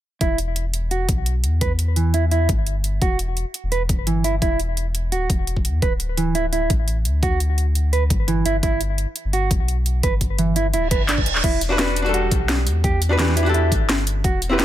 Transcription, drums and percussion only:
0.21 kick, closed hi-hat
0.38 closed hi-hat
0.56 closed hi-hat
0.74 closed hi-hat
0.91 closed hi-hat
1.09 kick, closed hi-hat
1.26 closed hi-hat
1.44 closed hi-hat
1.61 kick, closed hi-hat
1.79 closed hi-hat
1.96 closed hi-hat
2.14 closed hi-hat
2.31 closed hi-hat
2.49 kick, closed hi-hat
2.66 closed hi-hat
2.84 closed hi-hat
3.02 kick, closed hi-hat
3.19 closed hi-hat
3.37 closed hi-hat
3.54 closed hi-hat
3.72 closed hi-hat
3.89 kick, closed hi-hat
4.07 closed hi-hat
4.24 closed hi-hat
4.42 kick, closed hi-hat
4.60 closed hi-hat
4.77 closed hi-hat
4.95 closed hi-hat
5.12 closed hi-hat
5.30 kick, closed hi-hat
5.47 closed hi-hat
5.57 kick
5.65 closed hi-hat
5.82 kick, closed hi-hat
6.00 closed hi-hat
6.17 closed hi-hat
6.35 closed hi-hat
6.53 closed hi-hat
6.70 kick, closed hi-hat
6.88 closed hi-hat
7.05 closed hi-hat
7.23 kick, closed hi-hat
7.40 closed hi-hat
7.58 closed hi-hat
7.75 closed hi-hat
7.93 closed hi-hat
8.10 kick, closed hi-hat
8.28 closed hi-hat
8.46 closed hi-hat
8.63 kick, closed hi-hat
8.81 closed hi-hat
8.98 closed hi-hat
9.16 closed hi-hat
9.33 closed hi-hat
9.51 kick, closed hi-hat
9.68 closed hi-hat
9.86 closed hi-hat
10.03 kick, closed hi-hat
10.21 kick, closed hi-hat
10.38 closed hi-hat
10.56 closed hi-hat
10.73 closed hi-hat
10.91 kick, closed hi-hat
11.09 clap, closed hi-hat
11.18 kick
11.26 closed hi-hat
11.35 clap
11.44 kick, closed hi-hat, crash
11.61 closed hi-hat, tambourine
11.79 snare, closed hi-hat
11.96 closed hi-hat, tambourine
12.06 tambourine
12.14 closed hi-hat
12.31 kick, closed hi-hat, tambourine
12.49 snare, closed hi-hat
12.67 closed hi-hat, tambourine
12.84 kick, closed hi-hat
13.02 closed hi-hat, tambourine
13.19 snare, closed hi-hat
13.29 snare
13.37 closed hi-hat, tambourine
13.46 tambourine
13.54 closed hi-hat
13.72 kick, closed hi-hat, tambourine
13.89 snare, closed hi-hat
14.07 closed hi-hat, tambourine
14.24 kick, closed hi-hat
14.42 closed hi-hat, tambourine
14.60 snare, closed hi-hat

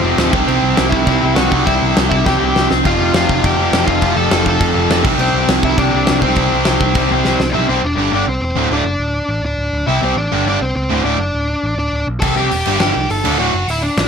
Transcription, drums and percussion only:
0.18 snare, crash
0.33 kick
0.48 crash
0.77 snare, crash
0.92 kick
1.07 kick, crash
1.36 snare, crash
1.52 kick
1.67 kick, crash
1.97 snare, crash
2.12 kick
2.26 kick, snare
2.56 snare
2.71 snare
2.85 kick, crash
3.14 snare, crash
3.29 kick
3.44 kick, crash
3.73 snare, crash
3.88 kick
4.02 kick, crash
4.31 snare, crash
4.46 kick
4.61 kick, crash
4.91 snare, crash
5.05 kick, crash
5.19 crash
5.49 snare, crash
5.63 kick
5.78 kick, crash
6.07 snare, crash
6.22 kick
6.36 kick, crash
6.65 snare, crash
6.81 kick
6.95 kick, crash
7.25 snare
7.40 snare
12.22 kick, crash
12.51 open hi-hat
12.65 crash
12.80 snare
13.10 open hi-hat
13.25 crash
13.69 open hi-hat
13.97 snare, open hi-hat

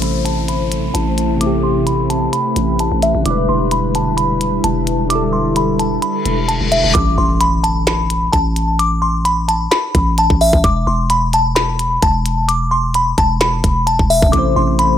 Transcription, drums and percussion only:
0.02 closed hi-hat
0.26 closed hi-hat
0.48 closed hi-hat
0.72 closed hi-hat
0.95 closed hi-hat
1.18 closed hi-hat
1.41 closed hi-hat
1.87 closed hi-hat
2.10 closed hi-hat
2.33 closed hi-hat
2.56 closed hi-hat
2.79 closed hi-hat
3.02 closed hi-hat
3.26 closed hi-hat
3.71 closed hi-hat
3.95 closed hi-hat
4.18 closed hi-hat
4.41 closed hi-hat
4.64 closed hi-hat
4.87 closed hi-hat
5.10 closed hi-hat
5.56 closed hi-hat
5.79 closed hi-hat
6.02 closed hi-hat
6.26 closed hi-hat
6.49 closed hi-hat
6.72 closed hi-hat
6.95 kick, closed hi-hat
7.41 closed hi-hat
7.64 closed hi-hat
7.87 snare, closed hi-hat
8.10 closed hi-hat
8.33 kick, closed hi-hat
8.56 closed hi-hat
8.79 closed hi-hat
9.25 closed hi-hat
9.49 closed hi-hat
9.72 snare, closed hi-hat
9.95 kick, closed hi-hat
10.18 closed hi-hat
10.30 kick
10.41 open hi-hat
10.53 kick
10.64 kick, closed hi-hat
11.10 closed hi-hat
11.33 closed hi-hat
11.56 snare, closed hi-hat
11.79 closed hi-hat
12.02 kick, closed hi-hat
12.26 closed hi-hat
12.49 closed hi-hat
12.94 closed hi-hat
13.18 kick, closed hi-hat
13.41 snare, closed hi-hat
13.64 kick, closed hi-hat
13.87 closed hi-hat
13.99 kick
14.10 open hi-hat
14.22 kick
14.33 kick, closed hi-hat
14.79 closed hi-hat

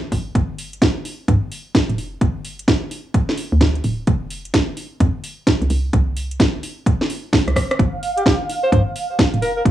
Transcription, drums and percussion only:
0.12 kick, open hi-hat
0.35 kick, closed hi-hat
0.58 open hi-hat
0.73 closed hi-hat
0.82 kick, snare, closed hi-hat
1.05 open hi-hat
1.28 kick, closed hi-hat
1.52 open hi-hat
1.75 kick, snare, closed hi-hat
1.89 closed hi-hat
1.98 open hi-hat
2.21 kick, closed hi-hat
2.45 open hi-hat
2.59 closed hi-hat
2.68 kick, snare, closed hi-hat
2.91 open hi-hat
3.14 kick, closed hi-hat
3.29 snare
3.38 open hi-hat
3.61 kick, snare, closed hi-hat
3.75 closed hi-hat
3.84 open hi-hat
4.07 kick, closed hi-hat
4.30 open hi-hat
4.45 closed hi-hat
4.54 kick, snare, closed hi-hat
4.77 open hi-hat
5.00 kick, closed hi-hat
5.24 open hi-hat
5.47 kick, snare, closed hi-hat
5.62 closed hi-hat
5.70 open hi-hat
5.93 kick, closed hi-hat
6.17 open hi-hat
6.31 closed hi-hat
6.40 kick, snare, closed hi-hat
6.63 open hi-hat
6.86 kick, closed hi-hat
7.01 snare
7.10 open hi-hat
7.33 kick, snare, open hi-hat
7.48 cross-stick, closed hi-hat
7.56 kick, cross-stick, open hi-hat
7.71 cross-stick, closed hi-hat
7.79 kick, closed hi-hat
8.03 open hi-hat
8.17 closed hi-hat
8.26 kick, snare, closed hi-hat
8.49 open hi-hat
8.72 kick, closed hi-hat
8.96 open hi-hat
9.19 kick, snare, closed hi-hat
9.34 closed hi-hat
9.42 open hi-hat
9.65 kick, closed hi-hat

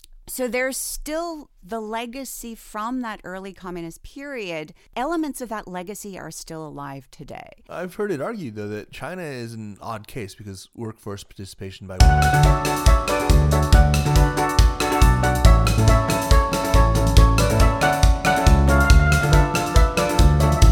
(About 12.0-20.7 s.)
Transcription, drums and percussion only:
12.00 kick, closed hi-hat
12.22 cross-stick, closed hi-hat
12.34 closed hi-hat
12.43 kick, closed hi-hat
12.65 cross-stick, closed hi-hat
12.76 closed hi-hat
12.86 kick, closed hi-hat
13.08 cross-stick, closed hi-hat
13.20 closed hi-hat
13.30 kick, closed hi-hat
13.51 closed hi-hat
13.62 closed hi-hat
13.72 kick, closed hi-hat
13.94 cross-stick, closed hi-hat
14.06 closed hi-hat
14.16 kick, closed hi-hat
14.37 closed hi-hat
14.49 closed hi-hat
14.59 kick, closed hi-hat
14.80 cross-stick, closed hi-hat
14.92 closed hi-hat
15.02 kick, closed hi-hat
15.24 closed hi-hat
15.35 closed hi-hat
15.45 kick, closed hi-hat
15.65 cross-stick, closed hi-hat, high conga
15.78 closed hi-hat
15.88 kick, closed hi-hat
16.08 cross-stick, closed hi-hat, high conga, low conga
16.22 closed hi-hat
16.31 kick, closed hi-hat
16.52 cross-stick, closed hi-hat, high conga
16.65 closed hi-hat
16.74 kick, closed hi-hat
16.95 closed hi-hat, low conga
17.06 closed hi-hat, high conga
17.17 kick, closed hi-hat
17.38 cross-stick, closed hi-hat, high conga
17.50 closed hi-hat
17.60 kick, closed hi-hat
17.81 cross-stick, closed hi-hat, low conga
17.93 closed hi-hat
18.03 kick, closed hi-hat
18.25 cross-stick, closed hi-hat, high conga
18.36 closed hi-hat
18.47 kick, closed hi-hat
18.68 closed hi-hat, low conga
18.80 closed hi-hat
18.90 kick, closed hi-hat
19.10 cross-stick, closed hi-hat, high conga
19.23 closed hi-hat
19.33 kick, closed hi-hat
19.54 cross-stick, closed hi-hat, high conga, low conga
19.66 closed hi-hat
19.76 kick, closed hi-hat
19.97 cross-stick, closed hi-hat, high conga
20.09 closed hi-hat
20.19 kick, closed hi-hat
20.40 closed hi-hat, low conga
20.51 closed hi-hat, high conga
20.62 kick, closed hi-hat

